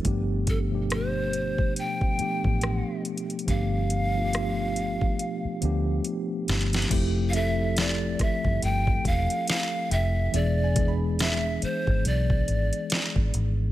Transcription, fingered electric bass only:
X:1
M:4/4
L:1/16
Q:"Swing 16ths" 1/4=70
K:Gmix
V:1 name="Fingered electric bass" clef=bass
G,,,6- G,,, z4 A,,,2 z3 | G,,,6- G,,, z3 D,,2 z2 G,,,2 | F,,,6 z G,,, G,,,2 E,,, z3 F,,,2 | E,,,6 z ^G,,, B,,,2 G,,, z2 G,,, G,,,2 |]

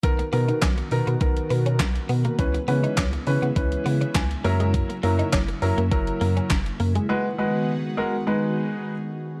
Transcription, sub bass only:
X:1
M:4/4
L:1/16
Q:1/4=102
K:B
V:1 name="Sub bass" clef=bass
B,,,2 B,,2 B,,,2 B,, B,, B,,,2 B,,2 B,,,2 B,,2 | C,,2 C,2 C,,2 C, C, C,,2 C,2 C,,2 F,,2- | F,,2 F,,2 F,,,2 F,, F,, F,,,2 F,,2 F,,,2 F,,2 | z16 |]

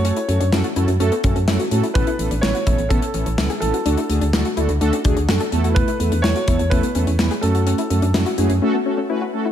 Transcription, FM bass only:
X:1
M:4/4
L:1/16
Q:1/4=126
K:F#m
V:1 name="FM bass" clef=bass
F,, z F,, F,, F,, z F,, F,, F,, z F,, F,, F,, z A,, z | A,,, z A,,, A,,, A,,, z A,,, A,,, A,,, z A,,, A,,, C,, z A,,, z | D,, z D,, D,, D,, z D,, D,, D,, z D,, D,, F,, z E,,2- | E,, z E,, E,, E,, z E,, E,, E,, z E,, E,, E,, z F,,2- |
F,, z F,, F,, F,, z F,, F,, z8 |]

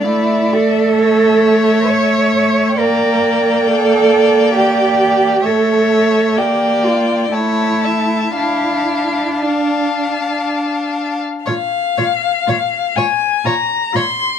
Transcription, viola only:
X:1
M:3/4
L:1/8
Q:1/4=62
K:Dm
V:1 name="Viola"
A,6 | B,6 | A,2 B,2 A,2 | D6 |
[K:Bbm] F F F F F F |]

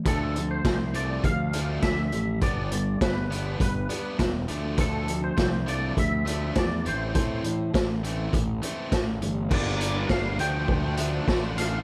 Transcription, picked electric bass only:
X:1
M:4/4
L:1/8
Q:1/4=102
K:Ddor
V:1 name="Picked electric bass" clef=bass
D,,2 C,,2 D,,2 D,, A,,, | G,,,2 G,,,2 G,,, z E,,, D,,- | D,,2 C,,2 D,,2 E,, A,,, | A,,2 A,,,2 A,,, z A,,, G,,, |
[K:Gdor] G,,,2 G,,, D,,3 A,,,2 |]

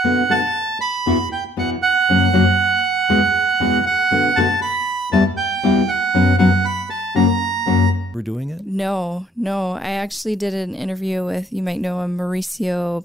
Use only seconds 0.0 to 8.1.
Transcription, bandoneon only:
X:1
M:4/4
L:1/8
Q:1/4=118
K:Bm
V:1 name="Bandoneon"
f a2 b2 g f f- | f6- f f- | f a b2 a g2 f- | f f b a ^a3 z |]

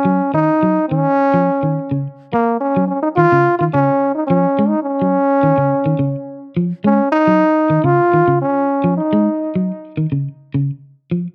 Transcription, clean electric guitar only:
X:1
M:4/4
L:1/16
Q:1/4=106
K:Ebm
V:1 name="Clean electric guitar" clef=bass
G,2 E,2 G,2 E,2 z F,2 E,2 D,2 z | z3 G,2 z E, D,2 E, D,2 z2 F,2 | A,2 z G,2 z E, D,2 E, D,2 z2 F,2 | A,2 z G,2 z E, D,2 E, D,2 z2 F,2 |
A,2 z G,2 z E, D,2 z D,2 z2 F,2 |]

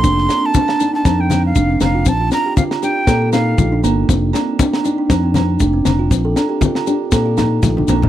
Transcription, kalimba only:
X:1
M:4/4
L:1/16
Q:"Swing 16ths" 1/4=119
K:Fmix
V:1 name="Kalimba"
D2 C2 D2 E D2 C2 z D C2 F- | F F2 G F2 G2 A F E2 F D B,2 | D2 C2 D2 E D2 C2 z D C2 F- | F A2 G F2 G2 A F E2 F D B,2 |]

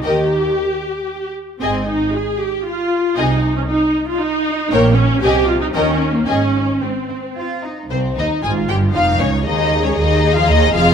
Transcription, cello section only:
X:1
M:3/4
L:1/16
Q:1/4=115
K:Ab
V:1 name="Cello section" clef=bass
E,4 z8 | A,,4 z8 | C,4 z8 | B,,4 C,4 E,4 |
A,,4 A,2 C2 F2 E2 | C,,2 E,,2 A,,2 G,,2 F,,2 D,,2 | E,,3 D,, E,,3 F,, E,,2 F,,2 |]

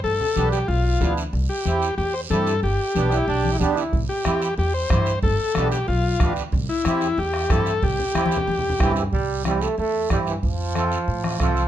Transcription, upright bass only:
X:1
M:4/4
L:1/8
Q:1/4=185
K:C
V:1 name="Upright bass" clef=bass
G,,, z B,,,2 B,,,2 D,,2 | C,, z E,,2 E,,2 G,,2 | G,,, z B,,,2 B,,,2 D,,2 | C,, z E,,2 E,,2 G,,2 |
G,,, z B,,,2 B,,,2 D,,2 | C,, z E,,2 E,,2 G,,2 | C,, z E,,2 E,,2 G,,2 | C,,4 E,,2 G,,2 |
F,,4 A,,2 C,,2 |]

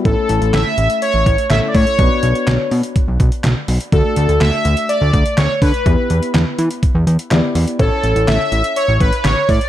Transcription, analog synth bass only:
X:1
M:4/4
L:1/16
Q:1/4=124
K:Amix
V:1 name="Analog synth bass" clef=bass
A,,, z A,,, A,,, A,,, z A,,, z2 A,,, A,,, z A,,, z A,, z | B,,, z B,,, z B,,, z B,, z2 B,,, B,,, z B,,, z B,,, z | D,, z D,, D,, D,, z D,, z2 D,, D,, z D,, z D, z | E,, z E,, z E,, z E, z2 E,, E,, z E,, z E,, z |
A,,, z A,,, A,,, A,,, z A,,, z2 A,,, A,,, z A,,, z A,, z |]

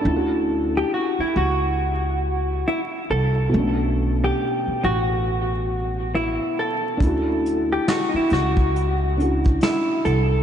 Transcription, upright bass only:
X:1
M:4/4
L:1/16
Q:"Swing 16ths" 1/4=69
K:D
V:1 name="Upright bass" clef=bass
D,,4 z2 C,,6 z2 =C,,2 | B,,,4 z2 A,,,6- A,,, z3 | D,,4 z2 C,,6 z2 =C,,2 |]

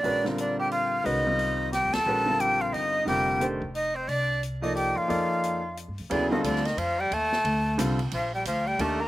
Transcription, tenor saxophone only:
X:1
M:3/4
L:1/8
Q:"Swing" 1/4=178
K:Fmix
V:1 name="Tenor saxophone"
D z D G F2 | E4 G A- | A2 G F E2 | G2 z2 E C |
D2 z E G F- | F4 z2 | [K:Eblyd] D, E, D, E, F, G, | A,4 z2 |
F, G, F, G, A, B, |]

